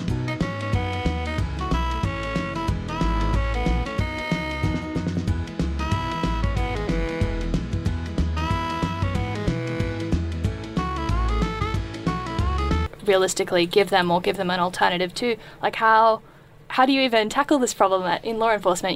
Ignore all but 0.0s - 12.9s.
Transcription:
0.08 B2 F#3 B3 D#4 F#4, kick, ride
0.28 B3 D#4 F#4, ride
0.40 G#2 F#3 B3 C#4 D#4 F#4, snare, ride
0.59 B3 C#4 D#4 F#4, ride
0.73 F#2 B2 F#3 B3 D#4 F#4, kick, snare, ride
0.92 B3 D#4 F#4, ride
1.05 D#2 F#3 B3 D#4 F#4, snare, ride
1.25 B3 D#4 F#4, ride
1.38 C#2 A2 E3 A3 C#4 E4, kick, ride
1.57 A3 C#4 E4 F#4, snare, ride
1.71 B1 E3 A3 C#4 E4, snare, ride
1.90 A3 C#4 E4, ride
2.03 A1 A2 E3 A3 C#4 E4, kick, snare, ride
2.23 A3 C#4 E4, ride
2.35 F#1 E3 A3 C#4 E4, snare, ride
2.53 A3 C#4 E4, snare, ride
2.67 E1 E2 B2 E3 G#3 B3 E4, kick, ride
2.88 E3 G#3 B3 E4, ride
3.01 G#1 E3 G#3 B3 E4, snare, ride
3.20 E3 G#3 B3 E4, ride
3.33 A1 A2 E3 A3 C#4 E4, kick, snare, ride
3.52 A3 B3 C#4 E4, ride
3.65 A#1 E3 A3 C#4 E4, snare, ride
3.85 A3 C#4 E4, muted upright bass stroke, snare, ride
3.98 B1 B2 F#3 B3 D#4 F#4, kick, ride
4.17 B3 D#4 F#4, muted upright bass stroke, ride
4.30 C#2 F#3 B3 D#4 F#4, snare, ride
4.50 B3 D#4 F#4, ride
4.63 D#2 B2 F#3 B3 D#4 F#4, kick, snare
4.74 snare
4.82 B3 D#4 F#4
4.95 F#2 F#3 B3 D#4 F#4, snare
5.07 snare
5.15 B3 D#4 F#4, snare
5.27 E2 B2 E3 G#3 B3 E4, kick, ride
5.46 E3 G#3 B3 E4, muted upright bass stroke, ride
5.59 C#2 E3 G#3 B3 E4, snare, ride
5.79 E3 G#3 B3 E4, snare, ride
5.91 B1 E2 B2 E3 G#3 B3 E4, kick, ride
6.11 E3 G#3 B3 E4, muted upright bass stroke, ride
6.23 A1 E3 G#3 B3 E4, snare, ride
6.43 E3 G#3 B3 C#4 E4, kick, ride
6.56 G#1 E2 B2 E3 G#3 B3 E4, kick, ride
6.75 E3 G#3 B3 E4, ride
6.88 F#1 E3 G#3 B3 E4, snare, ride
7.09 E3 G#3 B3 E4, muted upright bass stroke, ride
7.21 E1 E2 B2 E3 G#3 B3 E4, kick, ride
7.41 E3 G#3 B3 E4, ride
7.54 B1 E3 G#3 B3 E4, snare, ride
7.72 E3 G#3 B3 E4, kick, ride
7.85 E2 B2 E3 G#3 B3 E4, kick, ride
8.06 E3 G#3 B3 E4, ride
8.18 D#2 E3 G#3 B3 E4, snare, ride
8.37 E3 G#3 B3 E4, snare, ride
8.50 E2 B2 E3 G#3 B3 E4, kick, ride
8.70 E3 G#3 B3 E4, ride
8.82 F#2 E3 G#3 B3 E4, snare, ride
9.01 E3 G#3 B3 C#4 E4, kick, ride
9.15 E2 G#2 B2 E3 G#3 B3 E4, kick, ride
9.35 E3 G#3 B3 E4, ride
9.47 B2 E3 G#3 B3 E4, snare, ride
9.66 E3 G#3 B3 E4, ride
9.79 E2 G#2 B2 E3 G#3 B3 E4, kick, ride
9.99 E3 G#3 B3 E4, ride
10.12 E2 E3 G#3 B3 E4, snare, ride
10.32 E3 G#3 B3 E4, ride
10.44 A1 A2 E3 A3 C#4 E4, kick, ride
10.64 A3 C#4 E4, ride
10.76 C#2 E3 A3 C#4 E4 F#4, snare, ride
10.96 A3 C#4 E4, ride
11.09 A1 A2 E3 A3 C#4 E4 F#4, kick, ride
11.28 A3 C#4 E4 G#4, ride
11.41 G#1 E3 A3 C#4 E4 A4, snare, ride
11.61 A3 C#4 E4 A4, kick, ride
11.74 A1 A2 E3 A3 C#4 E4, kick, ride
11.94 A3 C#4 E4, ride
12.06 B1 E3 A3 C#4 E4 F#4, snare, ride
12.26 A3 C#4 E4, snare, ride
12.39 C#2 A2 E3 A3 C#4 E4 F#4, kick, ride
12.58 A3 C#4 E4 G#4, ride
12.71 D#2 E3 A3 C#4 E4 A4, snare, ride

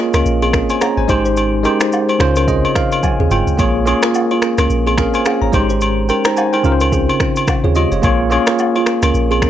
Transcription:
Already playing: A#3 F4 G#4 C#5 D#5
0.14 C#2 C#4 A#4, finger snap, cross-stick, high agogo, shaker
0.26 A#1, shaker
0.42 C4 G#4, high agogo
0.53 C#4 A#4, finger snap, kick, cross-stick, shaker
0.69 C5 G#5, high agogo, shaker
0.81 C#4 G#4 C#5 A#5, finger snap, cross-stick, low woodblock, shaker
0.97 G#1 C5 G#5
1.08 G#1 G#3 D#4 G4 C5, kick, high agogo, shaker
1.25 D#4 C5, shaker
1.37 high agogo, shaker
1.63 G#3 C#4 D#4 G4 A#4 C5, high agogo, shaker
1.80 D#4 C5, finger snap, cross-stick, shaker
1.92 low woodblock, shaker
2.09 D#4 C5, high agogo
2.19 C#2 C#3 C#4 F4 C5 C#5, finger snap, cross-stick, shaker
2.36 C#4 A#4, high agogo, shaker
2.48 C4 G#4 D#5, kick, shaker
2.65 high agogo
2.75 F5, finger snap, kick, cross-stick, shaker
2.92 high agogo, shaker
3.03 G#5, kick, high tom, low woodblock, shaker
3.19 D#2 C4 G#4
3.31 F1 G#3 F4 G5, mid tom, high agogo, shaker
3.47 floor tom, shaker
3.58 A#1 A#3 F4 G#4 C#5, kick, high agogo, shaker
3.85 A#3 C#4 F4 G#4 A#4 C#5, high agogo, shaker
4.02 F4 C#5, finger snap, cross-stick, shaker
4.14 low woodblock, shaker
4.31 F4 C#5, high agogo
4.42 finger snap, cross-stick, shaker
4.58 C#2 C#4 A#4, finger snap, cross-stick, high agogo, shaker
4.70 A#1, shaker
4.87 C4 G#4, high agogo
4.98 C#4 G#4 A#4 F5, finger snap, kick, cross-stick, shaker
5.14 C5 G#5, high agogo, shaker
5.25 C#4 G#4, finger snap, cross-stick, low woodblock, shaker
5.42 G#1 C#5 A#5
5.52 G#1 G#3 D#4 G4 C5, kick, high agogo, shaker
5.70 D#4 C5, shaker
5.81 high agogo, shaker
6.09 C#4 A#4 G5, high agogo, shaker
6.25 D#4 C5 A#5, finger snap, cross-stick, shaker
6.37 C5 G#5, low woodblock, shaker
6.53 D#4 A#4 C5 G5, high agogo
6.63 C#2 C#3 C#4 F4 A#4, shaker
6.72 C5
6.80 C#4 A#4, high agogo, shaker
6.92 C4 G#4, kick, shaker
7.09 high agogo
7.20 finger snap, kick, cross-stick, shaker
7.36 high agogo, shaker
7.47 finger snap, kick, cross-stick, low woodblock, shaker
7.64 D#2 C4 F4 G#4 C#5
7.75 G#3 F4 G4 D#5, high agogo, shaker
7.92 F1 F4 C#5, shaker
8.02 A#1 A#3 F4 G#4 C#5, kick, high agogo, shaker
8.30 A#3 C#4 F4 G#4 A#4 C#5, high agogo, shaker
8.47 F4 C#5, finger snap, cross-stick, shaker
8.59 low woodblock, shaker
8.76 F4 C#5, high agogo
8.86 finger snap, cross-stick, shaker
9.02 C#2 C#4 A#4, finger snap, cross-stick, high agogo, shaker
9.14 A#1, shaker
9.31 C4 G#4, high agogo
9.42 C#4 A#4, finger snap, kick, cross-stick, shaker

